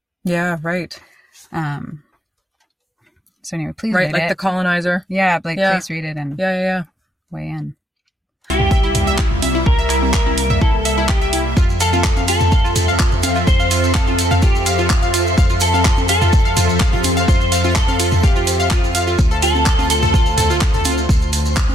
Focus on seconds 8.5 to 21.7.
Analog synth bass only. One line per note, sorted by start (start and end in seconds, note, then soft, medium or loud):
8.50 9.64 C2 medium
9.66 11.54 C2 medium
11.57 13.45 F2 medium
13.47 15.35 F2 medium
15.38 17.26 F2 medium
17.28 19.16 F2 medium
19.19 21.07 D2 medium
21.09 21.74 D2 medium